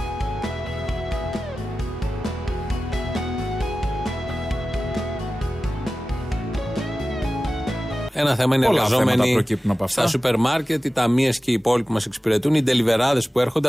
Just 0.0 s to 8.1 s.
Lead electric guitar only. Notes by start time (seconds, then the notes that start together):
0.00 G#5
0.44 E5
0.67 E5
2.93 E5
3.16 F#5
3.62 G#5
4.07 E5
4.31 E5
6.58 C#5
6.81 E5
7.25 G#5
7.48 F#5
7.69 E5
7.92 D#5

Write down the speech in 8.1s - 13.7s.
Ένα θέμα είναι οι Πολλά θέματα εργαζόμενοι προκύπτουν από αυτά. στα σούπερ μάρκετ, οι ταμείες και οι υπόλοιποι που μας εξυπηρετούν, οι ντελιβεράδες που έρχονται.